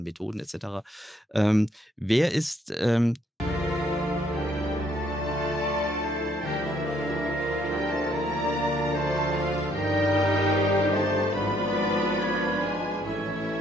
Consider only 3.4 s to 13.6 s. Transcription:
Already playing: D2 D3 F3 A3 D4 F4 A4 F5
3.48 A#4
3.71 F4
3.91 D4 F4 A4
4.13 F4
4.32 G3 D4 E4 G4 A#4 G5
4.55 A3
4.75 D3 F3 A3 D4 F4 A4 D5 A5
5.18 A3 F4
5.40 F4
5.61 F4 A4 D5
5.83 F4
6.03 E4 C5
6.23 A3
6.42 D2 D3 F3 G3 D4 E4 G4 A#4 G5
6.62 E3 A#3 E4 G4 E5
6.83 F3 D4 F4 A4 F5
7.04 E3 E4 F4 E5
7.09 G4
7.25 F3 D4 F4 A#4 F5
7.29 D5
7.49 F4
7.68 G3 D4 G4 A#4 G5
7.90 A3 A#3 A4 C5 A5
8.10 D3 F3 A#3 D4 E4 A#4 D5 A#5
8.54 A#3 D4
8.75 F4
8.93 A3 D4 F4 A4 C5 D5 A5
9.16 F4
9.31 F3 F4 F5
9.35 D4 A4
9.55 A#3
9.73 G1 G2 D#3 G3 D#4 G4 A#4 G5
9.95 G3
10.14 A#3
10.52 C5 D#5
10.91 A3 A#3 A4 C5 A5
11.15 G3
11.32 G#1 G#2 F3 B3 D4 F4 B4 D5 B5
11.56 G#3
11.76 D5
11.97 F4
12.18 C#5 D5
12.41 F4
12.61 G#3 B3 G#4 B4 G#5
12.83 G#3
13.03 A1 A2 E3 C#4 E4 A4 C#5 E5
13.27 E3

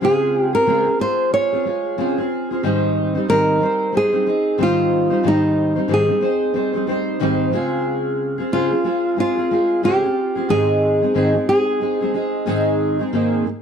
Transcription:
0.00 C#3 G#3 C4 F4 G#4
0.05 G#4
0.40 G4
0.53 C4 F4 G#4 A#4
0.67 C#3 G#3 C4 F4 G#4
0.86 C4 F4 G#4
0.99 G#3 C4 F4 G#4 C5
1.32 G#3 C4 F4 G#4 C#5
1.52 C4 F4 G#4
1.65 G#3 F4 G#4
1.98 C#3 G#3 C4 F4 G#4
2.18 C4 F4 G#4
2.51 C4 F4 G#4
2.63 G#2 D#3 G3 C4 D#4 C5
3.15 G3 C4 D#4 C5
3.28 G#2 D#3 G3 C4 D#4 A#4 C5
3.60 G3 C4 D#4 C5
3.92 G3 C4 D#4 C5
3.97 G#4
4.12 G3 C4 D#4 C5
4.26 C4 D#4 C5
4.58 G#2 D#3 G3 C4 D#4 C5
4.63 F4
5.10 G3 C4 D#4 C5
5.23 G#2 D#3 G3 C4 D#4 C5
5.28 D#4
5.76 G3 C4 D#4 C5
5.88 G#2 D#3 G3 C4 D#4 C5
5.94 G#4
6.08 G3 C4 D#4 C5
6.21 C4 D#4 C5
6.54 G3 C4 D#4 C5
6.73 G3 C4 D#4 C5
6.87 G3 C4 D#4 C5
7.20 G#2 D#3 G3 C4 D#4 C5
7.53 C#3 G#3 C4 F4 G#4
8.38 C4 F4 G#4
8.52 C#3 G#3 C4 F4 G#4
8.71 C4 F4 G#4
8.84 G#3 C4 F4 G#4
9.17 G#3 C4 F4 G#4
9.37 C4 F4 G#4
9.51 G#3 C4 F4 G#4
9.83 C#3 G#3 C4 F4 G4 G#4
10.04 C4 F4
10.35 C4 F4 G#4
10.49 G#2 D#3 G#3 C4 D#4 G#4
11.02 G#3 C4 D#4 G#4
11.14 G#2 D#3 G#3 C4 D#4 G#4
11.35 G#3 C4 D#4 G#4
11.49 G#3 C4 D#4 G#4
11.81 G#3 C4 D#4 G#4
12.01 G#3 C4 D#4 G#4
12.14 G#3 C4 D#4 G#4
12.46 G#2 D#3 G#3 C4 D#4 G#4
12.99 G#3 C4 D#4 G#4
13.13 G#2 D#3 A#3 C4 D#4 G#4
13.45 G#2 D#3 A#3

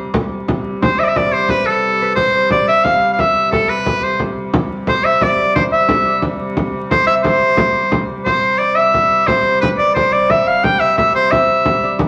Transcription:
Already playing: C3 G3 C5 E5
0.13 C3 G3, frame drum
0.32 frame drum
0.48 frame drum
0.82 C5, frame drum
0.99 E5
1.03 D5
1.08 E5
1.16 D5, frame drum
1.32 C5, frame drum
1.49 B4, frame drum
1.66 A4
2.00 B4, frame drum
2.15 C5, frame drum
2.35 C5
2.50 D5, frame drum
2.68 E5
2.84 F5, frame drum
3.02 frame drum
3.13 F5
3.19 E5, frame drum
3.52 A4, frame drum
3.69 B4
3.86 frame drum
4.03 C5, frame drum
4.18 C3 G3, frame drum
4.37 frame drum
4.54 frame drum
4.87 C5, frame drum
5.04 E5, frame drum
5.21 D5, frame drum
5.39 D5, frame drum
5.55 C5, frame drum
5.72 E5
5.89 frame drum
6.05 D5, frame drum
6.22 frame drum
6.40 frame drum
6.57 frame drum
6.91 C5, frame drum
7.07 E5, frame drum
7.23 C5, frame drum
7.41 frame drum
7.57 frame drum
7.74 frame drum
7.92 frame drum
8.09 frame drum
8.25 C3 G3 C5, frame drum
8.43 frame drum
8.58 D5
8.75 E5
8.94 frame drum
9.27 C5, frame drum
9.46 frame drum
9.61 B4, frame drum
9.78 D5
9.95 C5, frame drum
10.12 D5
10.30 E5, frame drum
10.46 F5, frame drum
10.64 G5, frame drum
10.80 E5
10.98 E5, frame drum
11.15 C5
11.31 E5, frame drum
11.65 frame drum
11.83 D5
11.99 frame drum

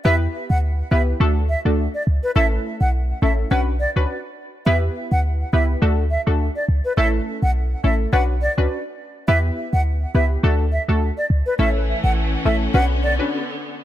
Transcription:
0.05 E2 B3 E4 G4 B4 E5
0.50 D2 F#5
0.91 C#2 B3 E4 G4 B4 E5
1.20 D2 A3 D4 F#4 A4
1.49 E5
1.65 D2 A3 D4 F#4 A4
1.94 D5
2.07 C#2
2.23 B4
2.36 A1 A3 C#4 E4 A4 E5
2.81 B1 F#5
3.22 A1 A3 C#4 E4 A4 E5
3.51 B1 C#4 D4 F#4 B4 F#5
3.80 D5
3.96 C#2 C#4 D4 F#4 B4
4.66 E2 B3 E4 G4 B4 E5
5.12 D2 F#5
5.53 C#2 B3 E4 G4 B4 E5
5.82 D2 A3 D4 F#4 A4
6.11 E5
6.27 D2 A3 D4 F#4 A4
6.56 D5
6.69 C#2
6.85 B4
6.97 A1 A3 C#4 E4 A4 E5
7.43 B1 F#5
7.84 A1 A3 C#4 E4 A4 E5
8.13 B1 C#4 D4 F#4 B4 F#5
8.42 D5
8.58 C#2 C#4 D4 F#4 B4
9.28 E2 B3 E4 G4 B4 E5
9.73 D2 F#5
10.15 C#2 B3 E4 G4 B4 E5
10.43 D2 A3 D4 F#4 A4
10.72 E5
10.88 D2 A3 D4 F#4 A4
11.18 D5
11.30 C#2
11.46 B4
11.59 A1 E3 A3 C#4 E4 A4 E5
12.04 A1 F#5
12.45 A1 A3 C#4 E4 A4 E5
12.74 B1 D3 B3 C#4 D4 F#4 B4 F#5
13.03 D5
13.19 C#4 D4 F#4 B4

